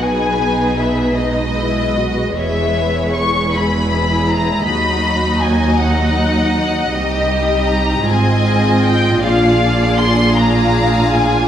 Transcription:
<<
  \new Staff \with { instrumentName = "Violin section" } { \time 6/8 \key b \major \tempo 4. = 52 gis''4 e''8 dis''4. | e''4 cis'''8 b''4 ais''8 | b''4 gis''8 fis''4. | \key bes \mixolydian ees''4 bes''8 aes''4 g''8 |
f''4 c'''8 bes''4 aes''8 | }
  \new Staff \with { instrumentName = "Violin section" } { \time 6/8 \key b \major << { b'4. dis''4. | cis''4. b'4. | dis''2.~ | \key bes \mixolydian dis''4. ees''4. |
d''4. f''4. | } \\ { gis'4. b'4. | b'4. gis'4. | dis'2. | g'4. aes'4. |
aes'2. | } >> }
  \new Staff \with { instrumentName = "Viola section" } { \time 6/8 \key b \major << { dis'4. dis'8 e'8 fis'8 | gis'4. e'4. | fis'4. dis'4. | \key bes \mixolydian ees'4. f'4.~ |
f'4. f'4. | } \\ { b4. gis4.~ | gis4. gis4. | fis2. | g4. c'4. |
d'2. | } >> }
  \new Staff \with { instrumentName = "Cello section" } { \clef bass \time 6/8 \key b \major b,2. | e,2. | dis,2. | \key bes \mixolydian c,4. aes,4. |
bes,2. | }
  \new Staff \with { instrumentName = "Double bass section" } { \clef bass \time 6/8 \key b \major b,,2. | e,,2. | dis,2. | \key bes \mixolydian c,4. aes,,4. |
bes,,2. | }
>>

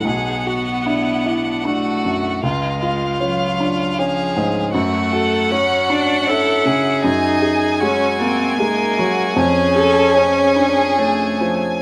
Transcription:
<<
  \new Staff \with { instrumentName = "Violin" } { \time 3/4 \key cis \phrygian \tempo 4 = 77 fis''2. | eis''2. | fis''2. | gis''2.~ |
gis''2. | }
  \new Staff \with { instrumentName = "Violin" } { \time 3/4 \key cis \phrygian gis'8 fis'8 e'8 d'8 fis'4 | eis'8 eis'4. gis'4 | fis'8 a'8 fis'4 a'8 gis'8~ | gis'4 fis'4 dis'8 fis'8 |
gis'8 a'8 gis'2 | }
  \new Staff \with { instrumentName = "Grand piano" } { \time 3/4 \key cis \phrygian b,,8 fis'8 d'8 e'8 d'8 fis,8 | cis,8 eis'8 cis'8 d'8 cis'8 gis,8 | fis,8 fis'8 cis'8 d'8 cis'8 cis8 | fis,8 gis'8 gis8 ais8 gis8 fis8 |
eis,8 gis'8 cis'8 d'8 cis'8 eis8 | }
  \new Staff \with { instrumentName = "Cello" } { \time 3/4 \key cis \phrygian b2 a4 | gis4 fis4 eis4 | a4 cis'8 d'8 e'4 | dis'4 cis'8 bis8 ais4 |
cis'2 a4 | }
>>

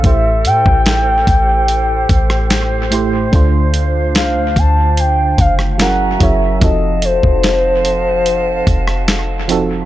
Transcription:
<<
  \new Staff \with { instrumentName = "Soft synth lead" } { \time 4/4 \key d \minor \tempo 4 = 73 e''8 g''2. r8 | r4 f''8 a''8 g''8 f''8 fis''8 e''8 | ees''8 c''2. r8 | }
  \new Staff \with { instrumentName = "Flute section" } { \time 4/4 \key d \minor <g' a' c''>1 | <d' f''>2. <fis' e'' gis'' ais''>4 | <ees'' f'' ges'' a''>1 | }
  \new Staff \with { instrumentName = "FM electric piano" } { \time 4/4 \key d \minor <a, a e' g' c''>4. r2 <a, a e' g' c''>8 | <d a d' f' c''>4. r4. <fis cis' e' gis' ais'>8 <fis cis' e' gis' cis''>8 | <f c' ees' ges' a'>4. r2 <f c' ees' ges' a'>8 | }
  \new Staff \with { instrumentName = "808-style bass" } { \clef bass \time 4/4 \key d \minor a,,8 a,16 a,,8. a,,4 a,,4. | d,4 c,16 d,16 d,4 fis,,4 fis,,8 | f,,8. f,,4.~ f,,16 f,,4. | }
  \new DrumStaff \with { instrumentName = "Drums" } \drummode { \time 4/4 <hh bd>8 hh16 bd16 <hh sn>8 <hh bd>8 hh8 <hh bd>16 ss16 <hh sn>8 hh8 | <hh bd>8 hh8 <hh sn>8 <hh bd>8 hh8 <hh bd>16 ss16 <hh sn>8 <hh bd>8 | <hh bd>8 hh16 bd16 <hh sn>8 hh8 hh8 <hh bd>16 ss16 <hh sn>8 hh8 | }
>>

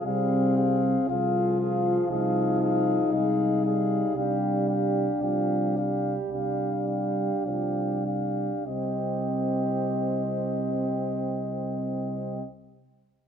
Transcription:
<<
  \new Staff \with { instrumentName = "Cornet" } { \time 4/4 \key c \minor \tempo 4 = 54 f''8 f''8 f''8 f''8 f''8 f''8 f''8 f''8 | f''8 f''8 f''8 f''8 f''8 f''8 f''8 f''8 | ees''1 | }
  \new Staff \with { instrumentName = "Flugelhorn" } { \time 4/4 \key c \minor aes'8 aes'8 aes'8 aes'8 aes'8 aes'8 aes'8 aes'8 | g'8 g'8 g'8 g'8 g'8 g'8 g'8 g'8 | g'1 | }
  \new Staff \with { instrumentName = "French horn" } { \time 4/4 \key c \minor c'4 f'4 ees'2 | d'2 d'2 | c'1 | }
  \new Staff \with { instrumentName = "Trombone" } { \clef bass \time 4/4 \key c \minor g8 r8 f2 aes8 g8~ | g4 f8 g4. f8 r8 | c'1 | }
  \new Staff \with { instrumentName = "Tuba" } { \clef bass \time 4/4 \key c \minor c,4 c,4 c,4 c,4 | c,4 c,4 c,4 c,4 | c,1 | }
>>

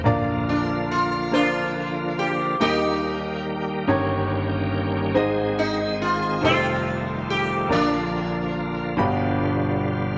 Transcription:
<<
  \new Staff \with { instrumentName = "Grand piano" } { \time 6/8 \key bes \mixolydian \tempo 4. = 47 <bes d' f' bes' d''>4 r8 <bes d' f' bes' c''>4 r8 | <bes ees' g' bes' ees''>4 r8 <des' ees' g' bes' des''>4 r8 | <c' ees' aes' c'' ees''>4 r8 <ees' f' g' a' bes' c''>4 r8 | <bes d' f' bes' d''>4 r8 <b, d' f' g' b''>4 r8 | }
  \new Staff \with { instrumentName = "Grand piano" } { \clef bass \time 6/8 \key bes \mixolydian <bes,, bes,>2. | <ees, ees>4. <g,, g,>4. | <aes,, aes,>4. <f,, f,>4. | <bes,, bes,>4. <g,, g,>4. | }
  \new Staff \with { instrumentName = "Sitar" } { \time 6/8 \key bes \mixolydian r8 d'8 f'8 f'4 g'8 | g'2 r4 | r8 ees'8 f'8 f'4 g'8 | d'2 r4 | }
  \new Staff \with { instrumentName = "Sitar" } { \time 6/8 \key bes \mixolydian r4. <bes d'>4. | <bes ees'>2 r4 | r4. <a c'>4. | <f bes>2 r4 | }
  \new Staff \with { instrumentName = "Tonewheel organ" } { \clef bass \time 6/8 \key bes \mixolydian <d f bes f'>2. | <ees g bes g'>4. <g, ees bes des' g'>4. | <ees aes c' aes'>4. <ees g a f'>4. | <d f bes f'>4. <b, d g ees' f'>4. | }
>>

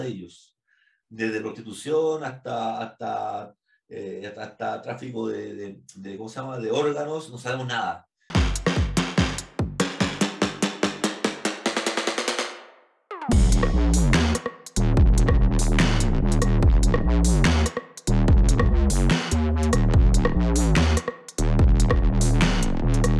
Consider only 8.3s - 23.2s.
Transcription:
<<
  \new Staff \with { instrumentName = "Wobble bass" } { \clef bass \time 4/4 \key ees \minor \tempo 4 = 145 r1 | r1 | r1 | ees,,4 bes,,4 ees,8 r4 ees,,8 |
ees,,4 ees,,2 ees,,8 ees,,8 | ees,,4 bes,,4 ees,8 r4 ees,,8 | ees,,4 des,8 ges,,8 r8 ees,4 ees,,8 | ees,,4 bes,,4 ees,8 r4 ees,,8 |
ees,,4 ees,,2 ees,,8 ees,,8 | }
  \new DrumStaff \with { instrumentName = "Drums" } \drummode { \time 4/4 <bd sn>8 hh16 <ss sn>16 bd8 <hh sn>8 <bd sn>8 hh8 bd8 <hh ss sn>8 | <bd sn>8 <hh sn>8 <bd sn>8 <hh sn>8 <bd sn>8 <hh sn>8 <bd sn>8 <hh sn>8 | <bd sn>16 sn16 <hh sn>16 sn16 <bd sn>16 sn16 <hh sn>16 sn16 r4 r8 tommh16 toml16 | <cymc bd>8 hh16 ss16 r8 hho8 <hc sn>8 <hh ss>16 ss16 r16 hh16 hh8 |
bd8 hh16 <bd ss>16 r8 hho8 <hc sn>8 hh8 r16 hh16 <hh ss>8 | bd8 hh16 ss16 r8 hho8 <hc sn>8 <hh ss>16 ss16 r16 hh16 hh8 | bd8 hh16 <bd ss>16 r8 hho8 <hc sn>8 hh8 r16 hh16 <hh ss>8 | bd8 hh16 ss16 r8 hho8 <hc sn>8 <hh ss>16 ss16 r16 hh16 hh8 |
bd8 hh16 <bd ss>16 r8 hho8 <hc sn>8 hh8 r16 hh16 <hh ss>8 | }
>>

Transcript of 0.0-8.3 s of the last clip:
de ellos, desde prostitución hasta, hasta, eh, hasta, tráfico de, de, ¿cómo se llama?, de órganos, no sabemos nada.